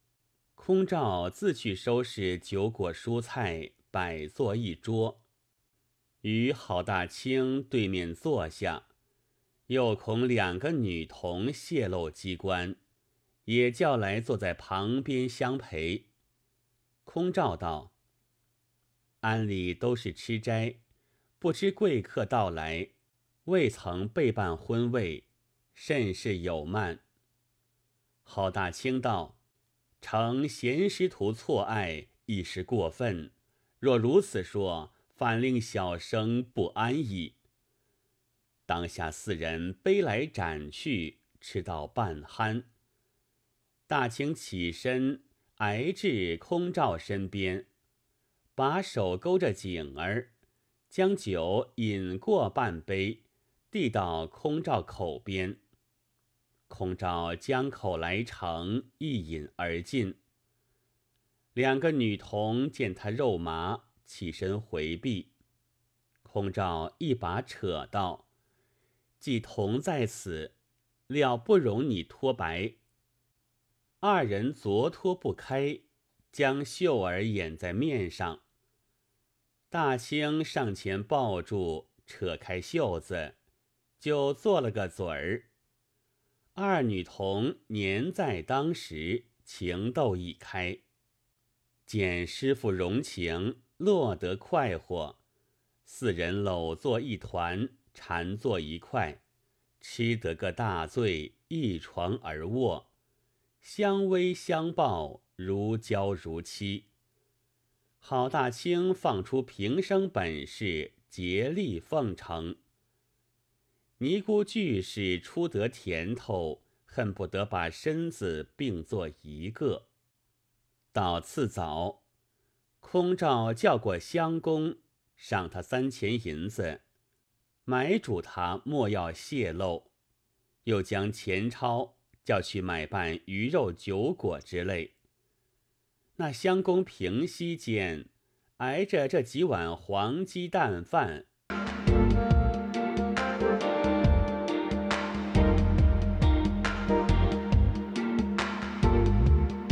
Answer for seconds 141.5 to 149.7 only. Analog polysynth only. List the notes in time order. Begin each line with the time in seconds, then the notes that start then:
141.86 G3 A#3 F4 A4
143.39 G3 A#3 F4 A4
145.34 G3 D#4 F4 A#4
146.87 G3 D#4 F4 A#4
148.82 G3 A#3 F4 A4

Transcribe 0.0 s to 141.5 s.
空照自去收拾酒果蔬菜，摆坐一桌，与郝大清对面坐下。又恐两个女童泄露机关，也叫来坐在旁边相陪。空照道：“安里都是吃斋，不知贵客到来，未曾备办婚位，甚是有慢。”郝大清道：“承贤师徒错爱，一时过分。若如此说，反令小生不安矣。”当下四人杯来盏去，吃到半酣。大清起身挨至空照身边，把手勾着颈儿，将酒饮过半杯，递到空照口边。空照将口来盛，一饮而尽。两个女童见他肉麻，起身回避。空照一把扯道。既同在此，料不容你脱白。二人昨脱不开，将袖儿掩在面上。大清上前抱住，扯开袖子，就做了个嘴儿。二女童年在当时，情窦已开，见师傅容情，落得快活，四人搂作一团。缠坐一块，吃得个大醉，一床而卧，相偎相抱，如胶如漆。郝大清放出平生本事，竭力奉承。尼姑俱是初得甜头，恨不得把身子并作一个。到次早，空照叫过相公，赏他三钱银子。买主他莫要泄露，又将钱钞叫去买办鱼肉酒果之类。那相公平息间，挨着这几碗黄鸡蛋饭，